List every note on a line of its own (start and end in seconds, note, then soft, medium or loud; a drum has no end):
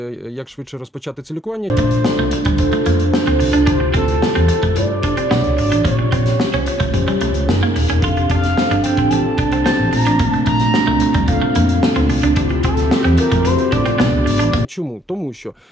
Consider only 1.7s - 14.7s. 1.70 1.97 D4 medium
1.70 1.98 F4 medium
1.70 1.98 A4 medium
1.70 1.98 C5 medium
1.70 2.61 C5 medium
1.77 2.00 A#1 medium
1.77 1.86 A3 medium
1.77 kick medium
1.77 closed hi-hat medium
1.91 closed hi-hat soft
2.04 2.54 D4 medium
2.04 2.54 F4 medium
2.04 2.54 A4 medium
2.04 2.55 D5 medium
2.04 snare loud
2.18 2.30 C2 medium
2.18 2.27 A3 medium
2.31 muted clean electric guitar stroke soft
2.31 closed hi-hat medium
2.45 2.68 D2 medium
2.45 2.54 G3 medium
2.45 kick medium
2.45 closed hi-hat soft
2.58 3.08 D4 medium
2.58 3.08 F4 medium
2.58 3.09 A4 medium
2.58 3.09 C5 loud
2.58 muted clean electric guitar stroke soft
2.58 kick medium
2.58 closed hi-hat medium
2.72 2.81 A3 medium
2.72 closed hi-hat soft
2.86 3.09 F2 medium
2.86 2.94 A#3 medium
2.86 closed hi-hat medium
3.00 closed hi-hat soft
3.13 3.63 D4 medium
3.13 3.63 F4 medium
3.13 3.63 A4 medium
3.13 3.63 C5 medium
3.13 snare loud
3.26 3.38 D2 medium
3.26 3.35 C4 medium
3.26 closed hi-hat soft
3.40 3.52 C2 medium
3.40 muted clean electric guitar stroke soft
3.40 open hi-hat medium
3.53 3.65 C#2 medium
3.53 3.61 D4 medium
3.53 closed hi-hat medium
3.66 3.90 D2 medium
3.66 3.75 D4 medium
3.66 4.17 E4 medium
3.66 4.17 F4 medium
3.66 4.17 G4 medium
3.66 4.17 C5 loud
3.66 kick loud
3.66 closed hi-hat medium
3.80 muted clean electric guitar stroke soft
3.94 4.18 D2 loud
3.94 4.02 C4 medium
3.94 4.78 A4 medium
3.94 kick medium
3.94 closed hi-hat medium
4.08 closed hi-hat soft
4.21 4.71 E4 medium
4.21 4.71 F4 medium
4.21 4.72 G4 medium
4.21 4.72 C5 medium
4.21 snare loud
4.35 4.47 E2 medium
4.35 4.43 C4 medium
4.35 closed hi-hat soft
4.48 muted clean electric guitar stroke soft
4.48 closed hi-hat medium
4.63 4.77 F2 medium
4.63 4.71 A3 medium
4.63 kick medium
4.63 closed hi-hat soft
4.76 5.00 G2 medium
4.76 5.26 E4 medium
4.76 5.26 F4 medium
4.76 5.26 G4 medium
4.76 5.58 D5 loud
4.76 5.26 D5 medium
4.76 muted clean electric guitar stroke soft
4.76 closed hi-hat medium
5.03 5.12 D4 medium
5.03 kick medium
5.03 closed hi-hat medium
5.17 5.25 C4 medium
5.17 closed hi-hat soft
5.30 5.42 B1 loud
5.30 5.39 B3 medium
5.30 5.80 D4 medium
5.30 5.80 F#4 medium
5.30 5.80 G#4 medium
5.30 5.81 C#5 medium
5.30 snare loud
5.44 5.56 C#2 medium
5.44 closed hi-hat soft
5.58 5.70 G#1 medium
5.58 5.84 D5 medium
5.58 muted clean electric guitar stroke soft
5.58 open hi-hat medium
5.72 5.83 A1 medium
5.72 5.79 D4 medium
5.72 closed hi-hat medium
5.84 6.08 A#1 loud
5.84 5.92 A#3 medium
5.84 5.91 C4 medium
5.84 6.35 F4 medium
5.84 6.35 G4 medium
5.84 6.35 C#5 medium
5.84 6.55 C#5 loud
5.84 kick loud
5.84 closed hi-hat medium
5.91 6.37 C#4 medium
5.99 muted clean electric guitar stroke soft
6.12 6.35 A#1 loud
6.12 6.20 C4 medium
6.12 kick medium
6.12 closed hi-hat medium
6.26 snare soft
6.26 closed hi-hat soft
6.39 6.89 C#4 medium
6.39 6.89 F4 medium
6.39 6.89 G4 medium
6.39 6.89 C#5 medium
6.39 snare medium
6.53 6.64 C2 medium
6.53 6.61 C#4 medium
6.53 6.90 C5 loud
6.53 closed hi-hat soft
6.66 muted clean electric guitar stroke soft
6.66 closed hi-hat medium
6.80 6.92 C#2 medium
6.80 6.88 A3 medium
6.80 kick medium
6.80 closed hi-hat soft
6.93 7.05 F2 medium
6.93 7.43 C#4 medium
6.93 7.43 F4 medium
6.93 7.43 G4 medium
6.93 7.43 C5 medium
6.93 muted clean electric guitar stroke soft
6.93 kick medium
6.93 closed hi-hat medium
7.07 7.15 G3 medium
7.07 closed hi-hat soft
7.21 7.33 C2 medium
7.21 7.29 A3 medium
7.21 closed hi-hat medium
7.34 7.46 C#2 medium
7.34 closed hi-hat soft
7.47 7.60 F#1 medium
7.47 7.97 C#4 medium
7.47 7.97 D#4 medium
7.47 7.97 G#4 medium
7.47 7.97 A#4 medium
7.47 snare loud
7.63 7.70 A#3 medium
7.76 7.87 D#1 medium
7.76 muted clean electric guitar stroke soft
7.76 open hi-hat medium
7.89 8.00 E1 medium
7.89 7.97 C#4 medium
7.89 closed hi-hat medium
8.02 8.25 F1 loud
8.02 9.91 F3 medium
8.02 8.51 C4 medium
8.02 8.52 D4 medium
8.02 12.34 D4 medium
8.02 8.11 F4 medium
8.02 8.52 G4 medium
8.02 8.52 A4 medium
8.02 9.91 A4 medium
8.02 8.27 F5 medium
8.02 kick loud
8.02 closed hi-hat medium
8.17 muted clean electric guitar stroke soft
8.17 closed hi-hat soft
8.30 8.52 F1 medium
8.30 8.38 D4 medium
8.30 8.80 F5 medium
8.30 kick medium
8.30 closed hi-hat medium
8.44 snare soft
8.44 closed hi-hat soft
8.57 9.06 C4 medium
8.57 9.06 D4 medium
8.57 9.07 G4 medium
8.57 9.07 C5 medium
8.57 snare medium
8.70 8.82 G1 medium
8.70 8.79 D4 medium
8.70 closed hi-hat soft
8.83 9.11 G5 medium
8.83 muted clean electric guitar stroke soft
8.83 closed hi-hat medium
8.97 9.20 A1 medium
8.97 9.06 C4 medium
8.97 kick medium
8.97 closed hi-hat soft
9.09 9.60 C4 medium
9.09 9.60 D4 medium
9.09 9.61 G4 medium
9.09 9.61 A4 medium
9.09 9.64 A5 loud
9.09 muted clean electric guitar stroke soft
9.09 closed hi-hat medium
9.38 9.61 C2 medium
9.38 9.46 D4 medium
9.38 kick medium
9.38 closed hi-hat medium
9.52 9.60 C4 medium
9.52 closed hi-hat soft
9.64 9.91 C4 medium
9.64 9.73 C4 medium
9.64 9.91 D4 medium
9.64 9.93 G4 medium
9.64 9.93 C5 medium
9.64 9.90 A5 loud
9.64 snare loud
9.79 9.90 A1 medium
9.91 10.05 A#1 medium
9.91 12.35 A#2 medium
9.91 10.67 A3 medium
9.91 12.35 A3 medium
9.91 10.67 C4 medium
9.91 10.67 D4 medium
9.91 10.67 F4 medium
9.91 10.28 A#5 loud
9.91 muted clean electric guitar stroke soft
9.91 open hi-hat medium
10.05 10.20 A1 medium
10.05 10.14 D4 medium
10.05 closed hi-hat medium
10.19 10.42 A#1 medium
10.19 10.28 A#3 medium
10.19 kick loud
10.19 closed hi-hat medium
10.28 10.42 A5 loud
10.33 muted clean electric guitar stroke soft
10.33 closed hi-hat soft
10.45 10.70 A#1 medium
10.45 10.55 A3 medium
10.45 11.23 A#5 loud
10.45 kick medium
10.45 closed hi-hat medium
10.60 snare soft
10.60 closed hi-hat medium
10.74 11.24 A3 medium
10.74 11.23 C4 medium
10.74 11.23 D4 medium
10.74 11.24 F4 medium
10.74 snare medium
10.87 10.99 C2 medium
10.87 10.95 A3 medium
11.00 muted clean electric guitar stroke soft
11.00 closed hi-hat medium
11.14 11.37 D2 medium
11.14 11.22 G3 medium
11.14 kick medium
11.14 closed hi-hat soft
11.28 11.77 C4 medium
11.28 11.78 D4 medium
11.28 11.78 F4 medium
11.28 11.78 A4 medium
11.28 12.06 F5 medium
11.28 muted clean electric guitar stroke soft
11.28 kick medium
11.28 closed hi-hat medium
11.42 11.49 A3 medium
11.55 11.78 F2 medium
11.55 11.63 A#3 medium
11.55 closed hi-hat medium
11.69 closed hi-hat soft
11.82 12.32 C4 medium
11.82 12.32 D4 medium
11.82 12.32 F4 medium
11.82 12.32 A4 medium
11.82 snare loud
11.95 12.07 D2 medium
11.95 12.04 C4 medium
11.95 closed hi-hat soft
12.09 12.21 C2 medium
12.09 muted clean electric guitar stroke soft
12.09 open hi-hat medium
12.23 12.34 C#2 medium
12.23 12.31 D4 medium
12.23 closed hi-hat medium
12.36 12.60 D2 medium
12.36 14.53 D3 medium
12.36 13.99 F3 medium
12.36 12.86 C4 medium
12.36 13.99 C4 medium
12.36 12.45 D4 medium
12.36 12.87 E4 medium
12.36 12.87 F4 medium
12.36 13.98 G4 medium
12.36 12.87 G4 medium
12.36 13.99 E5 medium
12.36 kick loud
12.36 closed hi-hat medium
12.49 muted clean electric guitar stroke soft
12.49 closed hi-hat soft
12.63 12.87 D2 medium
12.63 12.72 C4 medium
12.63 13.15 A4 medium
12.63 kick medium
12.63 closed hi-hat medium
12.77 snare soft
12.77 closed hi-hat soft
12.91 13.40 C4 medium
12.91 13.41 E4 medium
12.91 13.41 F4 medium
12.91 13.41 A4 medium
12.91 snare loud
13.04 13.16 E2 medium
13.04 13.12 C4 medium
13.04 closed hi-hat soft
13.18 13.47 A#4 medium
13.18 muted clean electric guitar stroke soft
13.18 closed hi-hat medium
13.32 13.55 F2 medium
13.32 13.39 A3 medium
13.32 kick medium
13.32 closed hi-hat soft
13.45 13.95 C4 medium
13.45 13.95 E4 medium
13.45 13.95 F4 medium
13.45 13.52 F#4 medium
13.45 13.72 C5 loud
13.45 muted clean electric guitar stroke soft
13.45 closed hi-hat medium
13.53 13.99 G4 medium
13.58 closed hi-hat soft
13.72 13.95 A2 medium
13.72 13.80 D4 medium
13.72 14.65 D5 loud
13.72 kick medium
13.72 closed hi-hat medium
13.86 13.93 C4 medium
13.86 closed hi-hat soft
13.98 14.11 B1 loud
13.98 14.54 G#3 medium
13.98 14.07 B3 medium
13.98 14.49 B3 medium
13.98 14.54 B3 medium
13.98 14.49 D4 medium
13.98 14.49 F#4 medium
13.98 14.49 G#4 medium
13.98 snare loud
14.13 14.24 C#2 medium
14.26 14.38 G#1 medium
14.26 muted clean electric guitar stroke soft
14.26 open hi-hat medium
14.39 14.52 A1 medium
14.39 14.47 D4 medium
14.39 closed hi-hat medium
14.53 14.65 A#1 medium
14.53 14.65 C#3 medium
14.53 14.65 G3 medium
14.53 14.61 A#3 medium
14.53 14.65 A#3 medium
14.53 14.65 C4 medium
14.53 14.65 F4 medium
14.53 14.65 G4 loud
14.53 kick loud
14.53 closed hi-hat medium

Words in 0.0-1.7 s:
як швидше розпочати це лікування.